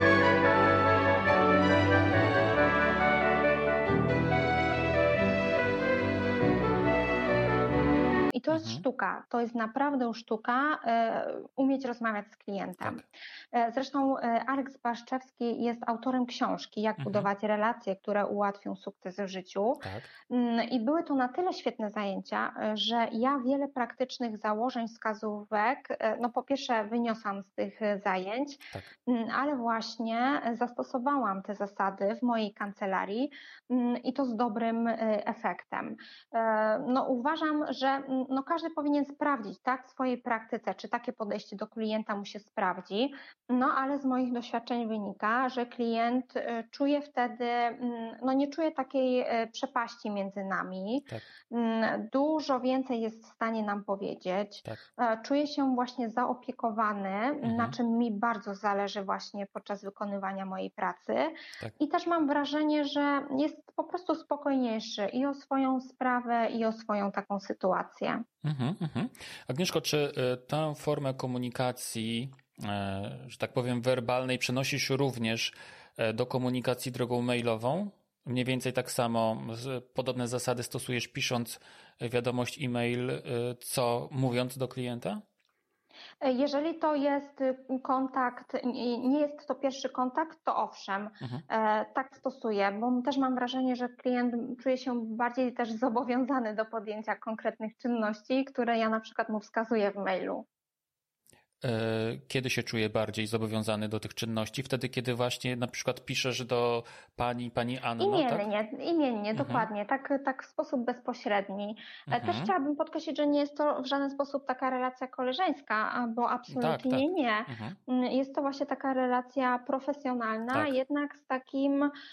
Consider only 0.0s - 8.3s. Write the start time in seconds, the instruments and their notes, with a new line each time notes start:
Already playing: double bass section G1, cello section G2, french horn section E3, viola section B4
0.00 bassoon E3, violin section A3 E4 C#6, french horn section C#4, oboe C#5, clarinet C#5, flute A6
0.12 violin section C#4 G4
0.20 bassoon E3, violin section A3 E4 B5, oboe B4, flute A6
0.25 clarinet C#5
0.33 violin section C#4 G4
0.42 bassoon E3, violin section A3 E4 A5, oboe A4, clarinet C#5, flute A6
0.54 violin section C#4 G4
0.63 bassoon E3, violin section A3 E4, clarinet C#5, flute A6
0.75 violin section C#4 G4
0.83 bassoon E3, violin section A3 E4, viola section C#5, clarinet C#5, flute A6
0.97 violin section C#4 G4
1.04 bassoon E3, violin section A3 E4, clarinet C#5, flute A6
1.18 violin section C#4 G4
1.25 double bass section F#1, cello section F#2, bassoon F#3, french horn section F#3 D4, oboe A4, clarinet D5, viola section D5, violin section A5, flute A6
1.30 violin section A3 F#4
1.39 violin section D4 A4
1.47 bassoon F#3, violin section A3 F#4, clarinet D5, flute A6
1.60 violin section D4 A4 B5, oboe B4
1.69 double bass section G1, cello section G2, bassoon E3, french horn section E3, violin section B3 E4, viola section B4, clarinet D5, flute G6
1.83 violin section D4 G4
1.90 bassoon E3, violin section B3 E4 G5, oboe G4, clarinet D5, flute G6
2.03 violin section D4 G4
2.12 double bass section A1, cello section A2, bassoon E3, french horn section G3 C#4, violin section E4 G4 F#5, oboe F#4, clarinet C#5, viola section C#5, flute G6
2.23 violin section C#4 A4
2.33 bassoon E3, violin section E4 G4, clarinet C#5, flute G6
2.45 violin section C#4 A4 E5, oboe E4
2.54 double bass section D2, cello section D3, bassoon D3, french horn section F#3 D4, violin section A3 F#4, oboe E4, viola section D5, clarinet D5, flute F#6
2.59 violin section E5
2.66 violin section D4 A4
2.77 bassoon D3, violin section A3 F#4, clarinet D5, flute F#6
2.88 violin section D4 A4
3.00 bassoon D3, violin section A3 F#4 D5, oboe D4, clarinet F#5, flute F#6
3.11 violin section D4 A4
3.22 bassoon D3, violin section A3 F#4, clarinet E5, flute F#6
3.35 violin section D4 A4
3.44 bassoon D3, violin section A3 F#4, clarinet D5, flute F#6
3.57 violin section D4 A4
3.66 bassoon D3, violin section A3 F#4, clarinet E5, flute F#6
3.78 violin section D4 A4
3.87 double bass section E1, timpani E2, cello section E2, french horn section G3 B3, clarinet G4, violin section G4
4.09 viola section G3 E4, violin section E4 B4, clarinet B4
4.30 double bass section E1, cello section E2, violin section F#5, clarinet F#5
4.52 viola section G3 E4, violin section E4 B4
4.73 double bass section E1, cello section E2, clarinet E5, violin section E5
4.94 viola section G3 E4, violin section E4 B4 D5, clarinet D5
5.15 double bass section G1, cello section G2, viola section G3 B3, french horn section G3 B3, violin section E4 B4 E5, clarinet E5
5.36 viola section G3 B3, violin section E4 B4
5.58 double bass section G1, cello section G2, violin section B4, clarinet B4
5.79 viola section G3 B3, violin section E4 B4 C5, clarinet C5
5.99 double bass section G1, cello section G2, violin section B4, clarinet B4
6.21 viola section G3 B3, violin section E4 B4
6.41 double bass section B1, cello section B2, timpani B2, french horn section F#3 D4, clarinet F#4, violin section F#4
6.62 viola section F#3 B3, violin section D4 F#4 A4, clarinet A4
6.84 double bass section B1, cello section B2, violin section E5, clarinet E5
7.06 viola section F#3 B3, violin section D4 F#4
7.27 double bass section B1, cello section B2, violin section D5, clarinet D5
7.47 viola section F#3 B3, violin section D4 F#4 A4, clarinet A4
7.68 double bass section D2, cello section D3, french horn section F#3 D4, viola section F#3 B3, violin section D4 F#4 B4, clarinet B4
7.89 viola section F#3 B3, violin section D4 F#4
8.11 double bass section D2, cello section D3, violin section F#4, clarinet F#4